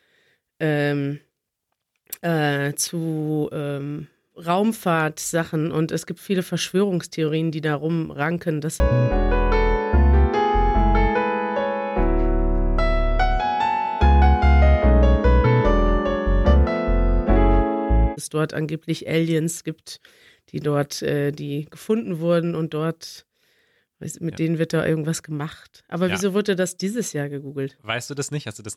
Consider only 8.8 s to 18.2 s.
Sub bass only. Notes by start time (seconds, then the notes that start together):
8.91 B2
9.11 E1
9.93 C#2
10.54 F1
10.75 F#1
11.97 D1
14.02 C#2
14.43 C#2
14.83 B1
15.24 B1
15.44 B2
15.64 E1
16.06 F#1
16.26 F#1
16.47 C#2
16.87 F1
17.29 F#1
17.89 A1